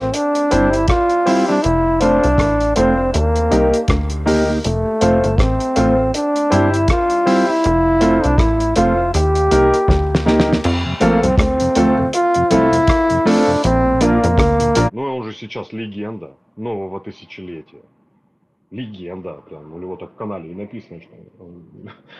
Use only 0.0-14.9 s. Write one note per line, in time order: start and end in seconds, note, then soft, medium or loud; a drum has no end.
0.00 0.12 A1 medium
0.00 0.16 C4 medium
0.14 0.75 D4 medium
0.14 closed hi-hat medium
0.35 closed hi-hat soft
0.51 0.87 G1 medium
0.51 0.68 G3 medium
0.51 0.73 C4 medium
0.51 0.68 C4 medium
0.51 0.73 E4 medium
0.51 0.68 E4 medium
0.51 0.74 G4 medium
0.51 0.74 C5 medium
0.51 closed hi-hat medium
0.73 0.88 E4 medium
0.73 closed hi-hat soft
0.88 1.44 F4 loud
0.88 kick loud
0.88 cross-stick loud
0.88 closed hi-hat medium
1.10 closed hi-hat soft
1.26 1.43 G3 medium
1.26 1.48 C4 medium
1.26 1.43 C4 medium
1.26 1.48 E4 medium
1.26 1.43 E4 medium
1.26 1.49 G4 medium
1.26 1.49 C5 loud
1.26 open hi-hat medium
1.48 1.58 G3 medium
1.48 1.58 C4 medium
1.48 1.64 D4 medium
1.48 1.57 E4 medium
1.63 2.20 F1 loud
1.63 2.01 E4 loud
1.63 closed hi-hat medium
2.00 2.18 A3 medium
2.00 2.23 C4 medium
2.00 2.18 C4 medium
2.00 2.72 D4 medium
2.00 2.23 F4 medium
2.00 2.18 F4 medium
2.00 2.24 A4 medium
2.00 2.24 C5 medium
2.00 closed hi-hat medium
2.24 2.38 C2 medium
2.24 closed hi-hat soft
2.38 2.74 A1 medium
2.38 kick loud
2.38 cross-stick medium
2.38 closed hi-hat medium
2.60 closed hi-hat soft
2.76 3.12 F1 medium
2.76 2.92 A3 medium
2.76 2.98 C4 medium
2.76 3.11 C4 medium
2.76 2.93 C4 medium
2.76 2.98 F4 medium
2.76 2.93 F4 medium
2.76 2.97 A4 medium
2.76 2.97 C5 medium
2.76 closed hi-hat medium
2.98 3.04 A4 soft
2.98 3.04 C5 soft
3.14 3.49 D#2 loud
3.14 3.85 A#3 medium
3.14 closed hi-hat medium
3.36 closed hi-hat soft
3.50 3.72 C2 medium
3.50 3.73 A#3 medium
3.50 3.67 A#3 medium
3.50 3.73 D#4 medium
3.50 3.67 D#4 medium
3.50 3.73 G4 medium
3.50 3.68 G4 medium
3.50 3.74 A#4 medium
3.50 closed hi-hat medium
3.74 closed hi-hat soft
3.88 4.60 D2 medium
3.88 kick medium
3.88 cross-stick loud
3.88 closed hi-hat medium
4.10 closed hi-hat soft
4.26 4.48 A#3 medium
4.26 4.42 A#3 medium
4.26 4.48 D#4 medium
4.26 4.42 D#4 medium
4.26 4.49 G4 medium
4.26 4.43 G4 medium
4.26 4.49 A#4 medium
4.26 open hi-hat medium
4.49 4.58 A#3 soft
4.49 4.58 D#4 medium
4.49 4.57 G4 medium
4.64 4.85 F1 medium
4.64 5.41 A3 medium
4.64 closed hi-hat medium
5.01 5.22 F1 medium
5.01 5.17 A3 medium
5.01 5.23 C4 medium
5.01 5.18 C4 medium
5.01 5.24 F4 medium
5.01 5.18 F4 medium
5.01 5.24 A4 medium
5.01 5.24 C5 medium
5.01 closed hi-hat medium
5.24 5.38 G1 medium
5.24 closed hi-hat soft
5.38 5.59 A1 medium
5.38 6.14 C4 medium
5.38 kick loud
5.38 cross-stick loud
5.38 closed hi-hat medium
5.60 closed hi-hat soft
5.75 6.12 A1 medium
5.75 5.92 A3 medium
5.75 5.98 C4 medium
5.75 5.93 C4 medium
5.75 5.98 F4 medium
5.75 5.93 F4 medium
5.75 5.97 A4 medium
5.75 5.96 C5 medium
5.75 closed hi-hat medium
5.98 6.04 A4 soft
5.98 6.04 C5 soft
6.14 6.75 D4 medium
6.14 closed hi-hat medium
6.36 closed hi-hat soft
6.50 6.87 G1 medium
6.50 6.67 G3 medium
6.50 6.73 C4 medium
6.50 6.68 C4 medium
6.50 6.73 E4 medium
6.50 6.68 E4 medium
6.50 6.73 G4 medium
6.50 6.74 C5 loud
6.50 closed hi-hat medium
6.74 6.89 E4 medium
6.74 closed hi-hat medium
6.88 7.50 F4 medium
6.88 kick medium
6.88 cross-stick loud
6.88 closed hi-hat medium
7.10 closed hi-hat soft
7.26 7.42 G3 medium
7.26 7.48 C4 medium
7.26 7.43 C4 medium
7.26 7.48 E4 medium
7.26 7.43 E4 medium
7.26 7.49 G4 medium
7.26 7.49 C5 medium
7.26 open hi-hat medium
7.48 8.25 E4 loud
7.48 muted clean electric guitar stroke soft
7.64 8.20 F1 loud
7.64 closed hi-hat medium
8.00 8.17 A3 medium
8.00 8.23 C4 medium
8.00 8.17 C4 medium
8.00 8.23 F4 medium
8.00 8.17 F4 medium
8.00 8.23 A4 medium
8.00 8.24 C5 medium
8.00 closed hi-hat medium
8.23 8.38 C2 medium
8.23 8.41 D4 medium
8.23 closed hi-hat soft
8.38 8.73 A1 medium
8.38 8.77 E4 medium
8.38 kick loud
8.38 cross-stick loud
8.38 closed hi-hat medium
8.60 closed hi-hat soft
8.76 9.12 F1 medium
8.76 8.92 A3 medium
8.76 8.98 C4 medium
8.76 8.92 C4 medium
8.76 8.98 F4 medium
8.76 8.93 F4 medium
8.76 9.12 F4 medium
8.76 8.97 A4 medium
8.76 8.97 C5 medium
8.76 closed hi-hat medium
8.98 9.04 A4 soft
8.98 9.04 C5 soft
9.14 9.49 D#2 loud
9.14 10.22 G4 medium
9.14 closed hi-hat medium
9.35 closed hi-hat soft
9.51 9.72 C2 medium
9.51 9.73 A#3 medium
9.51 9.67 A#3 medium
9.51 9.73 D#4 medium
9.51 9.67 D#4 medium
9.51 9.74 G4 medium
9.51 9.68 G4 medium
9.51 9.74 A#4 loud
9.51 closed hi-hat medium
9.74 muted clean electric guitar stroke soft
9.74 closed hi-hat soft
9.88 10.60 D2 medium
9.88 kick loud
9.88 snare soft
10.15 snare medium
10.26 10.48 A#3 medium
10.26 10.42 A#3 medium
10.26 10.48 D#4 medium
10.26 10.42 D#4 medium
10.26 10.48 G4 medium
10.26 10.43 G4 medium
10.26 10.49 A#4 medium
10.26 snare medium
10.40 snare medium
10.48 10.57 A#3 soft
10.48 10.57 D#4 medium
10.48 10.57 G4 medium
10.53 snare medium
10.64 10.85 F2 loud
10.64 crash medium
10.86 10.94 F2 medium
10.86 10.94 C3 medium
11.00 11.22 A#1 medium
11.00 11.12 F3 medium
11.00 11.13 A3 medium
11.00 11.23 A3 medium
11.00 11.17 A3 medium
11.00 11.25 A#3 medium
11.00 11.13 C4 medium
11.00 11.23 C4 medium
11.00 11.17 C4 loud
11.00 11.23 F4 medium
11.00 11.17 F4 medium
11.00 11.24 A4 loud
11.00 closed hi-hat medium
11.22 11.38 C2 medium
11.22 11.31 F2 medium
11.22 11.31 C3 medium
11.22 11.38 C4 medium
11.22 closed hi-hat soft
11.38 11.59 D2 medium
11.38 12.10 C4 medium
11.38 kick loud
11.38 cross-stick loud
11.38 closed hi-hat medium
11.60 11.69 F2 medium
11.60 11.69 C3 medium
11.60 muted clean electric guitar stroke soft
11.60 closed hi-hat medium
11.75 12.11 D2 medium
11.75 11.88 F3 medium
11.75 11.98 A3 medium
11.75 11.92 A3 medium
11.75 11.88 A3 medium
11.75 11.98 C4 medium
11.75 11.92 C4 medium
11.75 11.88 C4 medium
11.75 11.97 F4 medium
11.75 11.92 F4 medium
11.75 11.97 A4 loud
11.75 closed hi-hat medium
11.98 12.06 F2 medium
11.98 12.06 C3 medium
11.98 12.04 F4 soft
11.98 12.04 A4 soft
12.13 12.53 F4 loud
12.13 closed hi-hat medium
12.34 12.44 F2 medium
12.34 12.44 C3 medium
12.34 closed hi-hat medium
12.50 12.86 C2 medium
12.50 12.62 F3 medium
12.50 12.73 A3 medium
12.50 12.63 A3 medium
12.50 12.67 A3 medium
12.50 12.63 C4 medium
12.50 12.73 C4 medium
12.50 12.67 C4 medium
12.50 13.29 E4 loud
12.50 12.73 F4 medium
12.50 12.67 F4 medium
12.50 12.74 A4 loud
12.50 closed hi-hat medium
12.72 12.81 F2 medium
12.72 12.81 C3 medium
12.72 closed hi-hat medium
12.87 kick loud
12.87 cross-stick loud
12.87 closed hi-hat medium
13.10 13.19 F2 medium
13.10 13.19 C3 medium
13.10 closed hi-hat soft
13.25 13.37 F3 medium
13.25 13.41 A3 medium
13.25 13.48 A3 loud
13.25 13.38 A3 medium
13.25 13.38 C4 medium
13.25 13.42 C4 loud
13.25 13.48 C4 medium
13.25 13.64 D4 medium
13.25 13.48 F4 medium
13.25 13.42 F4 loud
13.25 13.48 A4 loud
13.25 open hi-hat medium
13.47 13.56 F2 medium
13.47 13.56 C3 medium
13.64 14.19 A#1 loud
13.64 14.04 C4 loud
13.64 closed hi-hat medium
13.85 13.93 A#2 medium
14.00 14.13 F3 medium
14.00 14.13 A#3 medium
14.00 14.23 A#3 medium
14.00 14.16 A#3 medium
14.00 14.90 A#3 medium
14.00 14.23 D4 medium
14.00 14.17 D4 medium
14.00 14.13 D4 medium
14.00 14.23 F4 medium
14.00 14.17 F4 loud
14.00 14.23 A#4 medium
14.00 closed hi-hat medium
14.22 14.38 F2 medium
14.22 14.31 A#2 medium
14.22 closed hi-hat medium
14.38 14.73 D2 medium
14.38 kick loud
14.38 cross-stick loud
14.38 closed hi-hat medium
14.60 14.68 A#2 medium
14.60 muted clean electric guitar stroke soft
14.60 closed hi-hat medium
14.75 14.90 A#1 medium
14.75 14.87 F3 medium
14.75 14.87 A#3 medium
14.75 14.90 A#3 medium
14.75 14.90 D4 medium
14.75 14.88 D4 medium
14.75 14.90 D4 medium
14.75 14.90 F4 medium
14.75 14.90 A#4 loud
14.75 closed hi-hat medium